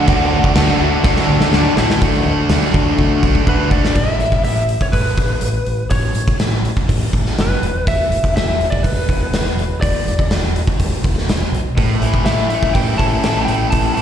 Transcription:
Already playing: lead electric guitar F#5
0.07 fingered electric bass D2, overdriven electric guitar D3 F#3 A3 D4 F#4 A4, kick, crash
0.44 kick
0.55 fingered electric bass D2, overdriven electric guitar D3 D4 F#4 A4, snare, crash
0.79 fingered electric bass D2, overdriven electric guitar D3 F#3 A3 D4 F#4 A4
1.04 fingered electric bass D2, overdriven electric guitar D3 D4 F#4 A4, kick, snare
1.16 snare
1.29 fingered electric bass D2
1.41 snare
1.53 fingered electric bass D2, overdriven electric guitar D3 F#3 A3 D4 F#4 A4, snare
1.77 fingered electric bass A1, overdriven electric guitar A2 E3 A3 E4 A4, snare
1.90 snare
2.01 fingered electric bass D2, overdriven electric guitar D3 A3 D4 F#4 A4, kick, open hi-hat
2.26 fingered electric bass D2, overdriven electric guitar A3 D4 F#4
2.49 fingered electric bass D2, overdriven electric guitar D3 A3 D4, snare, open hi-hat
2.54 overdriven electric guitar F#4
2.74 fingered electric bass D2, overdriven electric guitar D3 D4 F#4 A4, kick
2.98 fingered electric bass D2, kick
3.21 fingered electric bass B1, overdriven electric guitar A3 D4 F#4, kick
3.35 kick
3.46 fingered electric bass D2, overdriven electric guitar D3 A3 D4 F#4 A4, lead electric guitar B4, kick
3.70 fingered electric bass G#1, overdriven electric guitar A3 D4 F#4, lead electric guitar D5, kick
3.85 snare
3.96 fingered electric bass A1, lead electric guitar E5, kick, crash
4.19 fingered electric bass A1, open hi-hat
4.32 kick
4.44 fingered electric bass A1, lead electric guitar E5, open hi-hat
4.69 open hi-hat
4.81 lead electric guitar C#5, kick
4.92 fingered electric bass A1, lead electric guitar B4, kick, open hi-hat
5.18 fingered electric bass A1, kick, open hi-hat
5.41 fingered electric bass A1, open hi-hat
5.66 fingered electric bass A1, open hi-hat
5.90 fingered electric bass A1, lead electric guitar C#5, kick, open hi-hat
6.15 fingered electric bass A1, open hi-hat
6.28 kick
6.40 fingered electric bass A1, snare, open hi-hat
6.65 open hi-hat
6.77 kick
6.89 fingered electric bass A1, kick, open hi-hat
7.13 fingered electric bass A1, kick, open hi-hat
7.26 snare
7.38 fingered electric bass F#1, lead electric guitar B4, snare, open hi-hat
7.63 fingered electric bass E1, open hi-hat
7.87 fingered electric bass E1, lead electric guitar E5, kick, open hi-hat
8.10 fingered electric bass E1, open hi-hat
8.24 kick
8.35 fingered electric bass E1, lead electric guitar E5, snare, open hi-hat
8.61 open hi-hat
8.70 lead electric guitar D5, kick
8.83 fingered electric bass E1, lead electric guitar B4, kick, open hi-hat
9.09 fingered electric bass E1, kick, open hi-hat
9.32 fingered electric bass E1, snare, open hi-hat
9.57 fingered electric bass E1, open hi-hat
9.81 fingered electric bass E1, lead electric guitar D5, kick, open hi-hat
10.05 fingered electric bass E1, open hi-hat
10.19 kick
10.31 fingered electric bass E1, snare, open hi-hat
10.56 open hi-hat
10.67 kick
10.80 fingered electric bass E1, kick, open hi-hat
11.04 fingered electric bass E1, kick, open hi-hat
11.18 snare
11.28 fingered electric bass E1, snare, open hi-hat
11.52 fingered electric bass B1, open hi-hat
11.77 fingered electric bass A1, overdriven electric guitar A2, kick, open hi-hat
12.01 fingered electric bass A1, overdriven electric guitar E3 E4, open hi-hat
12.14 kick
12.25 fingered electric bass A1, overdriven electric guitar E3 A3, lead electric guitar E5, snare, open hi-hat
12.49 overdriven electric guitar A3 C#4, lead electric guitar E5, open hi-hat
12.63 kick
12.74 fingered electric bass A1, overdriven electric guitar E3 E4, lead electric guitar G5, kick, open hi-hat
12.98 fingered electric bass A1, overdriven electric guitar C#4, lead electric guitar A5, kick, open hi-hat
13.24 fingered electric bass A1, overdriven electric guitar A3 E4, snare, open hi-hat
13.45 fingered electric bass A1, overdriven electric guitar A3 C#4, lead electric guitar G5, open hi-hat
13.70 fingered electric bass A1, overdriven electric guitar A2, lead electric guitar A5, kick, open hi-hat
13.94 fingered electric bass A1, overdriven electric guitar E3 E4, lead electric guitar A5, open hi-hat

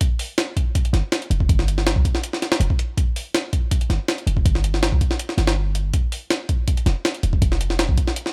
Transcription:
0.01 kick, closed hi-hat
0.19 open hi-hat
0.38 snare, closed hi-hat
0.57 kick, closed hi-hat
0.75 kick, closed hi-hat
0.85 closed hi-hat
0.93 808-style bass G1, snare, closed hi-hat
1.12 snare, closed hi-hat
1.22 closed hi-hat
1.30 808-style bass F1, closed hi-hat
1.40 kick
1.49 808-style bass G1, kick, closed hi-hat
1.59 snare
1.68 closed hi-hat
1.78 snare
1.87 snare, closed hi-hat
1.96 808-style bass D2, kick
2.05 kick, closed hi-hat
2.15 snare
2.24 closed hi-hat
2.33 snare
2.42 snare, closed hi-hat
2.52 snare
2.60 808-style bass F1, closed hi-hat
2.70 kick
2.79 closed hi-hat
2.98 kick, closed hi-hat
3.16 open hi-hat
3.35 snare, closed hi-hat
3.53 kick, closed hi-hat
3.71 kick, closed hi-hat
3.81 closed hi-hat
3.90 808-style bass G1, snare, closed hi-hat
4.08 snare, closed hi-hat
4.18 closed hi-hat
4.27 808-style bass F1, closed hi-hat
4.37 kick
4.46 808-style bass G1, kick, closed hi-hat
4.55 snare
4.64 closed hi-hat
4.74 snare
4.83 snare, closed hi-hat
4.92 808-style bass D2, kick
5.01 kick, closed hi-hat
5.11 snare
5.19 closed hi-hat
5.29 snare
5.38 808-style bass G1, snare, closed hi-hat
5.47 snare
5.75 closed hi-hat
5.94 kick, closed hi-hat
6.12 open hi-hat
6.30 snare, closed hi-hat
6.49 kick, closed hi-hat
6.68 kick, closed hi-hat
6.77 closed hi-hat
6.86 808-style bass F1, snare, closed hi-hat
7.05 snare, closed hi-hat
7.15 closed hi-hat
7.23 808-style bass D#1, closed hi-hat
7.33 kick
7.42 808-style bass F1, kick, closed hi-hat
7.52 snare
7.61 closed hi-hat
7.70 snare
7.79 snare, closed hi-hat
7.89 808-style bass C2, kick
7.98 kick, closed hi-hat
8.08 snare
8.16 closed hi-hat
8.26 snare

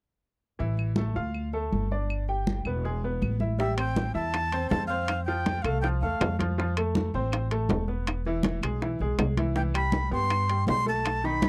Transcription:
0.59 upright bass A1, upright piano E3 E4, high conga
0.77 high conga, claves
0.96 upright piano A3 A4, high conga
1.16 upright bass D2, upright piano F4 F5, high conga
1.34 high conga, claves
1.53 upright piano A3 A4, high conga
1.73 upright bass G1, high conga
1.91 upright piano D4 D5, high conga
2.10 high conga, claves
2.28 upright piano G4 G5, high conga
2.47 high conga
2.65 upright bass E1, upright piano B3 B4, claves
2.84 upright piano G#3 G#4, high conga
3.03 upright piano B3 B4, high conga
3.21 upright bass A1, high conga, claves
3.40 upright piano E4 E5, high conga
3.59 upright piano G3 G4, flute E5, high bongo, high conga
3.77 upright piano C4 C5, flute G5, high conga, high timbale, claves
3.96 high bongo, high conga, low timbale
4.14 upright bass E2, upright piano E4 E5, flute A5, high conga
4.34 high bongo, high conga, high timbale, claves
4.52 upright piano C4 C5, high conga, high timbale
4.70 upright bass F2, flute A5, high bongo, low bongo, high conga, low timbale
4.87 upright piano C4 C5, flute F5, high conga
5.08 high bongo, high conga, high timbale, claves
5.25 upright piano F3 F4, flute G5, high conga
5.46 high bongo, high conga, high timbale, low timbale
5.62 upright bass C2, upright piano A3 A4, flute F5, high bongo, high timbale, claves
5.81 upright piano F3 F4, flute G5, high bongo, high conga
6.01 upright bass E2, upright piano A3 A4, flute F5, high bongo, high conga
6.21 upright bass F2, high bongo, low bongo, high conga, high timbale, low timbale, claves
6.39 upright piano F3 F4, high bongo, high conga, high timbale
6.58 upright piano F3 F4, high bongo, high conga
6.77 upright piano A3 A4, high conga, high timbale, claves
6.95 high bongo, high conga, low timbale
7.14 upright bass A1, upright piano C4 C5, high conga
7.32 high bongo, high conga, high timbale, claves
7.51 upright piano A3 A4, high conga, high timbale
7.69 upright bass E1, high bongo, low bongo, high conga, low timbale
7.88 upright piano B3 B4, high conga
8.06 high bongo, high conga, high timbale, claves
8.25 upright piano E3 E4, high conga
8.43 high bongo, high conga, high timbale, low timbale
8.62 upright bass B1, upright piano G#3 G#4, high bongo, high timbale, claves
8.81 upright piano E3 E4, high bongo, high conga
8.99 upright bass B1, upright piano G#3 G#4, high bongo, high conga
9.18 upright bass C2, high bongo, low bongo, high conga, high timbale, low timbale, claves
9.37 upright piano E3 E4, high bongo, high conga, high timbale
9.55 upright piano E3 E4, flute G5, high bongo, high conga
9.74 upright piano G3 G4, flute B5, high conga, high timbale, claves
9.92 high bongo, high conga, low timbale
10.11 upright bass G2, upright piano B3 G4, flute C6, high conga
10.30 high bongo, high conga, high timbale, claves
10.48 upright piano G3 G4, high conga, high timbale
10.67 upright bass B1, flute C6, high bongo, low bongo, high conga, low timbale
10.86 upright piano A3 A4, flute A5, high conga
11.05 high bongo, high conga, high timbale, claves
11.24 upright piano D#3 D#4, flute B5, high conga
11.42 high bongo, high conga, high timbale, low timbale

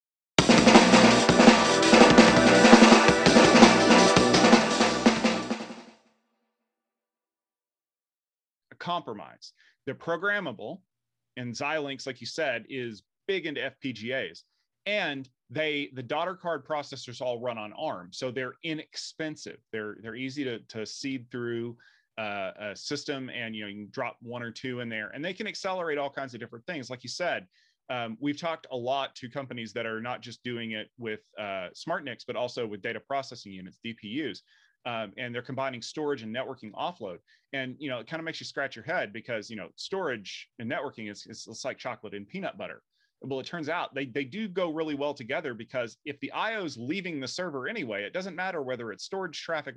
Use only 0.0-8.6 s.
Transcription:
0.38 detuned saw bass E1, string machine E4 G4 B4 D5, kick, open hi-hat
0.48 detuned saw bass B1, snare
0.57 kick, open hi-hat
0.66 snare
0.74 snare, open hi-hat
0.92 snare, open hi-hat
1.03 snare
1.11 open hi-hat
1.20 closed hi-hat
1.29 detuned saw bass B1, kick, open hi-hat
1.39 snare
1.46 snare, open hi-hat
1.57 snare
1.65 detuned saw bass E1, open hi-hat
1.74 closed hi-hat
1.82 detuned saw bass E1, open hi-hat
1.92 detuned saw bass B1, snare
2.00 snare, open hi-hat
2.10 kick
2.18 snare, open hi-hat
2.28 kick
2.36 kick, open hi-hat
2.45 snare
2.54 open hi-hat
2.64 snare
2.72 snare, open hi-hat
2.81 snare, open hi-hat
2.90 snare, open hi-hat
3.08 kick, open hi-hat
3.26 detuned saw bass E1, kick, open hi-hat, tambourine
3.35 detuned saw bass B1, snare
3.44 kick, open hi-hat, tambourine
3.54 snare
3.62 snare, open hi-hat, tambourine
3.80 open hi-hat, tambourine
3.90 snare
3.98 open hi-hat, tambourine
4.08 closed hi-hat
4.16 detuned saw bass B1, kick, open hi-hat, tambourine
4.33 kick, snare, open hi-hat, tambourine
4.43 snare
4.52 detuned saw bass E1, snare, open hi-hat, tambourine
4.70 detuned saw bass E1, open hi-hat
4.79 detuned saw bass B1, snare
4.89 tambourine
5.06 snare, open hi-hat, tambourine
5.16 kick
5.24 snare, open hi-hat, tambourine
5.34 snare
5.42 open hi-hat
5.50 snare, open hi-hat
5.60 detuned saw bass B1, snare, open hi-hat, tambourine
5.69 snare, open hi-hat
5.77 snare, open hi-hat, tambourine
5.87 snare, open hi-hat
5.96 detuned saw bass D1, open hi-hat, tambourine
6.05 snare

